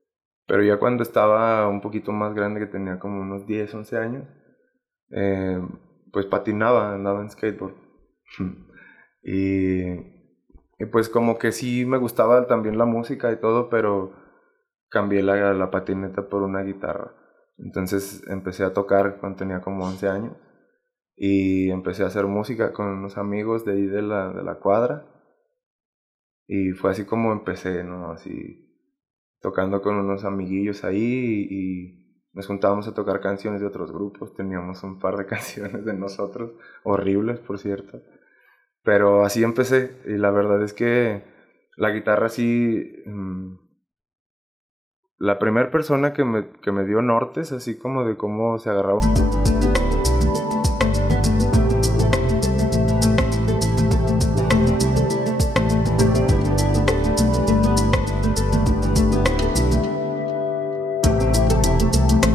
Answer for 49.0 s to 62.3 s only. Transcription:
Already playing: analog synth bass G1, felt piano D3 B3 G4, ambient pad G4 B4 D5 B5
49.02 nylon-string guitar A3, high conga, low conga, shaker
49.15 felt piano D3 B3 G4, nylon-string guitar A3, kick, shaker
49.32 nylon-string guitar E3, shaker
49.45 nylon-string guitar A3, kick, shaker
49.60 felt piano D3 B3 G4, nylon-string guitar B3, shaker
49.75 analog synth bass D1, nylon-string guitar E4, cross-stick, shaker
49.91 nylon-string guitar A4, shaker
50.05 analog synth bass B1, nylon-string guitar E4, muted conga, shaker
50.21 nylon-string guitar A3, high conga, low conga, shaker
50.35 nylon-string guitar A4, shaker
50.50 nylon-string guitar A3, muted conga, shaker
50.64 nylon-string guitar G3, kick, shaker
50.80 analog synth bass G1, nylon-string guitar A3, cross-stick, muted conga, shaker
50.94 nylon-string guitar D4, shaker
51.10 nylon-string guitar B3, high conga, low conga, shaker
51.24 nylon-string guitar A3, muted conga, low conga, shaker
51.40 nylon-string guitar B3, high conga, shaker
51.52 analog synth bass A1, felt piano C3 A3 G4, nylon-string guitar A3, ambient pad C5 E5 A5, kick, shaker
51.70 nylon-string guitar C4, shaker
51.83 nylon-string guitar E4, shaker
51.97 felt piano C3 A3, nylon-string guitar A4, shaker
52.01 felt piano G4
52.13 analog synth bass E1, nylon-string guitar E4, cross-stick, shaker
52.29 nylon-string guitar A3, shaker
52.42 analog synth bass C2, nylon-string guitar A4, muted conga, shaker
52.59 nylon-string guitar A3, muted conga, high conga, shaker
52.72 analog synth bass A1, nylon-string guitar A3, shaker
52.88 nylon-string guitar E3, muted conga, shaker
53.02 nylon-string guitar A3, shaker
53.18 nylon-string guitar C4, kick, cross-stick, high conga, shaker
53.32 nylon-string guitar E4, shaker
53.48 nylon-string guitar A4, muted conga, high conga, shaker
53.61 analog synth bass A1, nylon-string guitar E4, shaker
53.77 nylon-string guitar A3, high conga, low conga, shaker
53.90 felt piano C3 A3 G4, nylon-string guitar A4, ambient pad D5, kick, shaker
54.07 nylon-string guitar A3, shaker
54.21 nylon-string guitar A3, kick, shaker
54.35 felt piano C3 A3, nylon-string guitar E3, shaker
54.39 felt piano G4
54.51 analog synth bass E1, nylon-string guitar A3, cross-stick, shaker
54.67 nylon-string guitar C4, shaker
54.80 analog synth bass C2, nylon-string guitar E4, muted conga, shaker
54.96 nylon-string guitar A4, high conga, low conga, shaker
55.10 nylon-string guitar E4, shaker
55.26 nylon-string guitar A3, muted conga, shaker
55.40 nylon-string guitar A4, kick, shaker
55.56 analog synth bass A1, nylon-string guitar A3, cross-stick, muted conga, shaker
55.69 nylon-string guitar A3, shaker
55.85 nylon-string guitar E3, high conga, low conga, shaker
55.98 felt piano C3 A3 G4, nylon-string guitar A3, muted conga, low conga, shaker
56.15 nylon-string guitar C4, high conga, shaker
56.28 analog synth bass G1, felt piano D3 B3 G4, nylon-string guitar E4, ambient pad B4 B5, kick, shaker
56.44 nylon-string guitar A4, shaker
56.58 nylon-string guitar E4, shaker
56.72 felt piano D3 B3, nylon-string guitar A3, shaker
56.77 felt piano G4
56.88 analog synth bass D1, nylon-string guitar A4, cross-stick, shaker
57.04 nylon-string guitar A3, shaker
57.18 analog synth bass B1, nylon-string guitar A3, muted conga, shaker
57.33 nylon-string guitar E3, muted conga, high conga, shaker
57.47 analog synth bass G1, nylon-string guitar A3, shaker
57.63 nylon-string guitar B3, muted conga, shaker
57.77 nylon-string guitar E4, shaker
57.93 nylon-string guitar A4, kick, cross-stick, high conga, shaker
58.07 nylon-string guitar E4, shaker
58.23 nylon-string guitar A3, muted conga, high conga, shaker
58.36 analog synth bass G1, nylon-string guitar A4, shaker
58.52 nylon-string guitar A3, high conga, low conga, shaker
58.66 felt piano D3 B3 G4, nylon-string guitar A3, ambient pad E5, kick, shaker
58.82 nylon-string guitar E3, shaker
58.96 nylon-string guitar A3, kick, shaker
59.10 felt piano D3 B3, nylon-string guitar B3, shaker
59.14 felt piano G4
59.25 analog synth bass D1, nylon-string guitar E4, cross-stick, shaker
59.42 nylon-string guitar A4, shaker
59.55 analog synth bass B1, nylon-string guitar E4, muted conga, shaker
59.71 nylon-string guitar A3, muted conga, high conga, low conga, shaker
61.03 analog synth bass A1, felt piano C3 A3 G4, ambient pad E3 A3 C4 G4, nylon-string guitar A3, kick, closed hi-hat, shaker
61.20 nylon-string guitar C4, shaker
61.34 nylon-string guitar E4, shaker
61.48 felt piano C3 A3, nylon-string guitar A4, closed hi-hat, high conga, shaker
61.52 felt piano G4
61.63 analog synth bass E1, nylon-string guitar E4, closed hi-hat, shaker
61.79 nylon-string guitar A3, closed hi-hat, high conga, shaker
61.93 analog synth bass C2, nylon-string guitar A4, muted conga, shaker
62.09 nylon-string guitar A3, closed hi-hat, muted conga, shaker
62.23 analog synth bass A1, nylon-string guitar A3, cross-stick, closed hi-hat, shaker

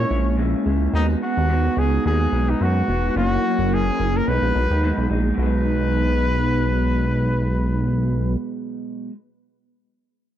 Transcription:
Already playing: clean electric guitar A#2 G#3 C#4, analog synth pad G#3 A#3 C#4, trumpet C#5
0.10 analog synth bass A#1, clean electric guitar G#3 C#4 E4
0.37 clean electric guitar A#2 G#3 C#4 E4
0.66 analog synth bass C#2, clean electric guitar G#3 C#4 E4
0.93 analog synth bass D#2, clean electric guitar D#3 G#3 B3 F#4, analog synth pad B3 D#4, trumpet D#4
1.21 clean electric guitar G#3 B3 F#4, trumpet F#4
1.37 analog synth bass D#2
1.49 clean electric guitar D#3 G#3 B3 F#4
1.77 analog synth bass C#2, clean electric guitar G#3 B3 F#4, trumpet G#4
2.03 analog synth bass D#2, clean electric guitar D#3 G#3 B3 F#4, trumpet G#4
2.32 analog synth bass B1, clean electric guitar G#3 B3 F#4
2.50 trumpet D#4
2.60 analog synth bass F#2, clean electric guitar D#3 G#3 B3 F#4, trumpet F#4
2.88 analog synth bass E1, clean electric guitar G#3 B3 F#4
3.14 analog synth bass F#1, clean electric guitar F#2 E3 A#3 C#4, analog synth pad F#3 E4 A#4, trumpet F#4
3.43 clean electric guitar E3 A#3 C#4
3.59 analog synth bass F#1
3.72 clean electric guitar F#2 E3 A#3 C#4, trumpet G#4
4.00 analog synth bass F#1, clean electric guitar E3 A#3 C#4
4.16 trumpet A#4
4.26 analog synth bass B1, clean electric guitar B2 F#3 G#3, analog synth pad G#3 B3 D#4, trumpet B4
4.31 clean electric guitar D#4
4.42 analog synth bass A#1
4.54 analog synth bass B1, clean electric guitar F#3 G#3 D#4
4.71 analog synth bass D#2
4.83 clean electric guitar B2 F#3 G#3 D#4
4.98 analog synth bass B1
5.10 analog synth bass A#1, clean electric guitar F#3 G#3 D#4
5.34 analog synth bass B1, clean electric guitar B2, analog synth pad B2 G#3 D#4
5.39 clean electric guitar F#3, trumpet B4
5.43 clean electric guitar G#3 D#4

